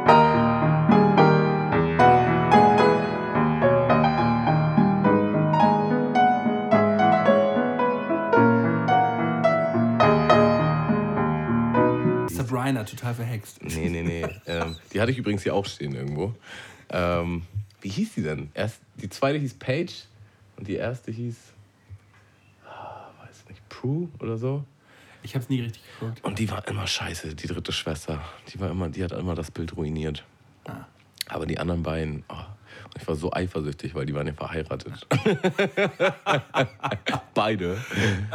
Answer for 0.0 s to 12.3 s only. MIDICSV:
0, 0, Header, 1, 2, 480
1, 0, Start_track
1, 0, Key_signature, 5, "minor"
1, 0, Tempo, 546946
1, 61, Time_signature, 3, 2, 24, 8
1, 3419, Tempo, 578592
1, 4859, Tempo, 547945
1, 8219, Tempo, 561798
1, 9179, Tempo, 584226
1, 10569, End_track
2, 0, Start_track
2, 0, Title_t, "Upright piano"
2, 0, Program_c, 0, 0
2, 0, Control_c, 0, 64, 127
2, 51, Note_on_c, 0, 39, 60
2, 72, Control_c, 0, 64, 0
2, 72, Note_on_c, 0, 79, 60
2, 74, Note_on_c, 0, 75, 68
2, 75, Note_on_c, 0, 70, 60
2, 77, Note_on_c, 0, 82, 90
2, 230, Control_c, 0, 64, 127
2, 294, Note_on_c, 0, 46, 46
2, 542, Note_on_c, 0, 51, 50
2, 765, Note_off_c, 0, 79, 0
2, 766, Note_off_c, 0, 70, 0
2, 766, Note_off_c, 0, 75, 0
2, 767, Note_off_c, 0, 82, 0
2, 779, Note_on_c, 0, 55, 54
2, 802, Note_on_c, 0, 80, 70
2, 805, Note_on_c, 0, 68, 60
2, 1014, Note_off_c, 0, 51, 0
2, 1025, Note_off_c, 0, 68, 0
2, 1027, Note_on_c, 0, 51, 54
2, 1031, Note_on_c, 0, 79, 66
2, 1035, Note_on_c, 0, 67, 53
2, 1045, Note_on_c, 0, 70, 53
2, 1047, Note_off_c, 0, 80, 0
2, 1242, Note_off_c, 0, 46, 0
2, 1369, Note_off_c, 0, 79, 0
2, 1372, Note_off_c, 0, 67, 0
2, 1377, Note_off_c, 0, 70, 0
2, 1478, Note_off_c, 0, 39, 0
2, 1488, Note_off_c, 0, 55, 0
2, 1499, Note_off_c, 0, 51, 0
2, 1510, Note_on_c, 0, 40, 69
2, 1530, Control_c, 0, 64, 0
2, 1689, Control_c, 0, 64, 127
2, 1743, Note_on_c, 0, 47, 57
2, 1746, Note_on_c, 0, 71, 66
2, 1748, Note_on_c, 0, 66, 66
2, 1751, Note_on_c, 0, 78, 93
2, 1989, Note_on_c, 0, 52, 53
2, 2192, Note_off_c, 0, 71, 0
2, 2194, Note_off_c, 0, 66, 0
2, 2195, Note_off_c, 0, 78, 0
2, 2208, Note_on_c, 0, 80, 94
2, 2223, Note_on_c, 0, 68, 72
2, 2231, Note_on_c, 0, 56, 53
2, 2425, Note_off_c, 0, 80, 0
2, 2439, Note_off_c, 0, 68, 0
2, 2439, Note_on_c, 0, 80, 88
2, 2447, Note_off_c, 0, 52, 0
2, 2451, Note_on_c, 0, 71, 63
2, 2452, Note_on_c, 0, 68, 69
2, 2460, Note_on_c, 0, 52, 51
2, 2663, Note_off_c, 0, 47, 0
2, 2897, Note_off_c, 0, 40, 0
2, 2914, Note_off_c, 0, 56, 0
2, 2919, Note_off_c, 0, 52, 0
2, 2939, Note_on_c, 0, 39, 59
2, 2945, Control_c, 0, 64, 0
2, 3081, Control_c, 0, 64, 127
2, 3175, Note_on_c, 0, 73, 57
2, 3176, Note_on_c, 0, 47, 43
2, 3399, Note_off_c, 0, 39, 0
2, 3401, Note_off_c, 0, 73, 0
2, 3411, Note_off_c, 0, 47, 0
2, 3412, Note_on_c, 0, 39, 55
2, 3419, Note_on_c, 0, 75, 53
2, 3428, Control_c, 0, 64, 0
2, 3527, Note_off_c, 0, 75, 0
2, 3536, Note_on_c, 0, 79, 49
2, 3595, Control_c, 0, 64, 127
2, 3639, Note_off_c, 0, 80, 0
2, 3647, Note_off_c, 0, 79, 0
2, 3652, Note_on_c, 0, 80, 55
2, 3656, Note_on_c, 0, 46, 45
2, 3861, Note_off_c, 0, 71, 0
2, 3862, Note_off_c, 0, 68, 0
2, 3882, Note_off_c, 0, 80, 0
2, 3892, Note_on_c, 0, 79, 46
2, 3897, Note_on_c, 0, 51, 40
2, 4127, Note_off_c, 0, 79, 0
2, 4146, Note_on_c, 0, 55, 36
2, 4146, Note_on_c, 0, 80, 43
2, 4358, Note_off_c, 0, 39, 0
2, 4369, Note_off_c, 0, 46, 0
2, 4370, Note_on_c, 0, 71, 59
2, 4371, Note_off_c, 0, 80, 0
2, 4373, Note_off_c, 0, 51, 0
2, 4377, Note_on_c, 0, 44, 51
2, 4381, Note_off_c, 0, 55, 0
2, 4383, Note_on_c, 0, 63, 46
2, 4401, Control_c, 0, 64, 0
2, 4560, Control_c, 0, 64, 127
2, 4613, Note_on_c, 0, 51, 37
2, 4777, Note_on_c, 0, 82, 62
2, 4804, Note_off_c, 0, 71, 0
2, 4830, Note_on_c, 0, 80, 74
2, 4846, Note_off_c, 0, 82, 0
2, 4852, Note_on_c, 0, 56, 41
2, 5064, Note_off_c, 0, 63, 0
2, 5097, Note_on_c, 0, 59, 43
2, 5296, Note_off_c, 0, 80, 0
2, 5313, Note_on_c, 0, 78, 76
2, 5552, Note_off_c, 0, 51, 0
2, 5567, Note_off_c, 0, 56, 0
2, 5581, Note_on_c, 0, 56, 43
2, 5786, Note_off_c, 0, 44, 0
2, 5803, Note_off_c, 0, 59, 0
2, 5806, Note_on_c, 0, 76, 77
2, 5817, Note_off_c, 0, 56, 0
2, 5817, Note_on_c, 0, 44, 58
2, 5827, Note_off_c, 0, 78, 0
2, 5835, Note_on_c, 0, 68, 53
2, 5839, Control_c, 0, 64, 0
2, 6014, Control_c, 0, 64, 127
2, 6048, Note_on_c, 0, 78, 67
2, 6063, Note_on_c, 0, 52, 44
2, 6064, Note_off_c, 0, 76, 0
2, 6163, Note_on_c, 0, 76, 72
2, 6181, Note_off_c, 0, 78, 0
2, 6281, Note_on_c, 0, 73, 69
2, 6299, Note_off_c, 0, 76, 0
2, 6301, Note_on_c, 0, 56, 42
2, 6514, Note_off_c, 0, 68, 0
2, 6544, Note_on_c, 0, 59, 48
2, 6737, Note_off_c, 0, 73, 0
2, 6749, Note_on_c, 0, 71, 70
2, 6990, Note_off_c, 0, 52, 0
2, 7015, Note_on_c, 0, 64, 46
2, 7096, Note_off_c, 0, 71, 0
2, 7216, Note_off_c, 0, 44, 0
2, 7219, Note_on_c, 0, 70, 71
2, 7225, Note_off_c, 0, 56, 0
2, 7235, Note_off_c, 0, 59, 0
2, 7247, Note_off_c, 0, 64, 0
2, 7248, Note_on_c, 0, 61, 55
2, 7250, Note_on_c, 0, 46, 55
2, 7268, Control_c, 0, 64, 0
2, 7412, Control_c, 0, 64, 127
2, 7492, Note_on_c, 0, 52, 46
2, 7704, Note_on_c, 0, 78, 74
2, 7730, Note_on_c, 0, 58, 46
2, 7731, Note_off_c, 0, 70, 0
2, 7938, Note_off_c, 0, 61, 0
2, 7958, Note_off_c, 0, 52, 0
2, 7971, Note_on_c, 0, 52, 49
2, 8169, Note_off_c, 0, 78, 0
2, 8193, Note_on_c, 0, 76, 83
2, 8435, Note_off_c, 0, 46, 0
2, 8448, Note_on_c, 0, 46, 49
2, 8666, Note_off_c, 0, 58, 0
2, 8673, Note_off_c, 0, 52, 0
2, 8674, Note_on_c, 0, 75, 69
2, 8685, Note_off_c, 0, 46, 0
2, 8698, Note_on_c, 0, 39, 64
2, 8698, Note_on_c, 0, 68, 54
2, 8699, Note_off_c, 0, 76, 0
2, 8709, Control_c, 0, 64, 0
2, 8868, Control_c, 0, 64, 127
2, 8914, Note_off_c, 0, 75, 0
2, 8926, Note_on_c, 0, 75, 78
2, 8938, Note_on_c, 0, 46, 42
2, 8943, Note_off_c, 0, 68, 0
2, 8956, Note_on_c, 0, 68, 47
2, 9179, Note_on_c, 0, 51, 42
2, 9421, Note_on_c, 0, 56, 44
2, 9628, Note_off_c, 0, 39, 0
2, 9634, Note_off_c, 0, 46, 0
2, 9641, Note_off_c, 0, 51, 0
2, 9651, Note_off_c, 0, 56, 0
2, 9652, Note_on_c, 0, 39, 51
2, 9668, Control_c, 0, 64, 0
2, 9793, Control_c, 0, 64, 127
2, 9860, Note_off_c, 0, 75, 0
2, 9874, Note_off_c, 0, 68, 0
2, 9905, Note_on_c, 0, 46, 40
2, 10125, Note_on_c, 0, 71, 64
2, 10126, Note_off_c, 0, 39, 0
2, 10138, Note_off_c, 0, 46, 0
2, 10144, Note_on_c, 0, 63, 45
2, 10145, Note_on_c, 0, 47, 49
2, 10153, Control_c, 0, 64, 0
2, 10307, Control_c, 0, 64, 127
2, 10375, Note_on_c, 0, 54, 40
2, 10569, Note_off_c, 0, 47, 0
2, 10569, Note_off_c, 0, 54, 0
2, 10569, Note_off_c, 0, 63, 0
2, 10569, Note_off_c, 0, 71, 0
2, 10569, End_track
0, 0, End_of_file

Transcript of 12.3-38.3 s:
Sabrina, total verhext. Nee, nee, nee. ähm, die hatte ich übrigens hier auch stehen irgendwo. Ähm, wie hieß die denn? Erst, die zweite hieß Paige und die erste hieß, ah, weiß nicht, Prue oder so. Ich hab's nie richtig geguckt. Und die war immer scheiße, die dritte Schwester. Die war immer, die hat immer das Bild ruiniert. Ah. Aber die anderen beiden, oh, ich war so eifersüchtig, weil die waren ja verheiratet. Beide.